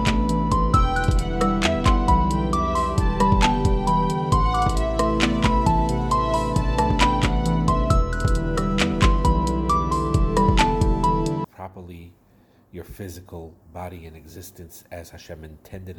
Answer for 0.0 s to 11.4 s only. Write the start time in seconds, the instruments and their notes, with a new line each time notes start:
Already playing: synth keys A2 C3 E3 A3 B3, analog synth pad C3 A3 D4 B4, synth bell B5
0.07 808-style bass A1, synth keys A3, kick, clap, closed hi-hat
0.29 synth keys E3, closed hi-hat
0.52 808-style bass A1, synth keys C3, synth bell C6, kick, closed hi-hat
0.74 808-style bass E1, synth keys E2, analog synth pad D3 G3 E4, violin section G5, synth bell E6, kick, closed hi-hat
0.96 synth bell F#6, closed hi-hat
1.04 closed hi-hat
1.08 808-style bass E1, kick, closed hi-hat
1.19 synth keys E3, violin section F#5, closed hi-hat
1.41 synth keys G3, synth bell E6, cross-stick, closed hi-hat
1.63 808-style bass E2, synth keys B3, violin section E5, clap, closed hi-hat
1.75 808-style bass E1
1.86 808-style bass G1, synth keys G3, violin section F#5, synth bell C6, kick, clap, closed hi-hat
2.08 808-style bass B1, synth keys E3, synth bell B5, kick, closed hi-hat
2.31 synth keys D3, violin section G5, closed hi-hat
2.53 synth keys E2, analog synth pad G4, violin section E5, synth bell D6, closed hi-hat
2.75 synth bell C6, open hi-hat
2.98 808-style bass E1, synth keys E3, violin section A5, kick, closed hi-hat
3.20 synth keys G3, synth bell B5, cross-stick, closed hi-hat
3.32 808-style bass E1, kick
3.42 synth keys B3, violin section G5, synth bell A5, clap, closed hi-hat
3.55 808-style bass F#1
3.65 808-style bass E1, synth keys G3, violin section G5, kick, closed hi-hat
3.87 synth keys E3, synth bell B5, closed hi-hat
4.10 synth keys D3, closed hi-hat
4.32 808-style bass A1, synth keys A2, analog synth pad C3 A3 E4 B4, violin section F#5, synth bell C6, kick, closed hi-hat
4.54 synth bell D6, closed hi-hat
4.62 closed hi-hat
4.66 808-style bass A1, kick, closed hi-hat
4.77 synth keys E3, violin section E5, closed hi-hat
4.99 synth keys A3, synth bell C6, cross-stick, closed hi-hat
5.22 synth keys B3, violin section D5, clap, closed hi-hat
5.44 808-style bass A1, synth keys A3, violin section E5, synth bell B5, kick, clap, closed hi-hat
5.66 808-style bass A1, synth keys E3, synth bell A5, kick, closed hi-hat
5.89 synth keys C3, violin section F#5, closed hi-hat
6.11 synth keys A2, analog synth pad D4, violin section E5, synth bell C6, closed hi-hat
6.34 synth bell B5, open hi-hat
6.56 808-style bass A1, synth keys E3, violin section A5, kick, closed hi-hat
6.78 808-style bass B1, synth keys A3, synth bell A5, cross-stick, closed hi-hat
6.90 808-style bass A1, kick
7.01 synth keys B3, violin section G5, synth bell B5, clap, closed hi-hat
7.23 808-style bass A1, synth keys A3, violin section F#5, kick, clap, closed hi-hat
7.45 synth keys E3, closed hi-hat
7.68 808-style bass A1, synth keys C3, violin section E5, synth bell C6, kick, closed hi-hat
7.90 808-style bass E1, synth keys E2, analog synth pad D3 G3 E4 B4, synth bell E6, kick, closed hi-hat
8.13 synth bell F#6, closed hi-hat
8.20 closed hi-hat
8.25 808-style bass E1, kick, closed hi-hat
8.35 synth keys E3, closed hi-hat
8.57 synth keys G3, synth bell E6, cross-stick, closed hi-hat
8.80 808-style bass E2, synth keys B3, clap, closed hi-hat
8.92 808-style bass E1
9.02 808-style bass G1, synth keys G3, synth bell C6, kick, clap, closed hi-hat
9.25 808-style bass B1, synth keys E3, synth bell B5, kick, closed hi-hat
9.47 synth keys D3, closed hi-hat
9.69 synth keys E2, analog synth pad A4, synth bell D6, closed hi-hat
9.91 synth bell C6, open hi-hat
10.14 808-style bass E1, synth keys E3, kick, closed hi-hat
10.37 synth keys G3, synth bell B5, cross-stick, closed hi-hat
10.48 808-style bass E1, kick
10.59 synth keys B3, synth bell A5, clap, closed hi-hat
10.71 808-style bass F#1
10.81 808-style bass E1, synth keys G3, kick, closed hi-hat
11.03 synth keys E3, synth bell B5, closed hi-hat
11.26 synth keys D3, closed hi-hat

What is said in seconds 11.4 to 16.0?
properly your physical body and existence as Hashem intended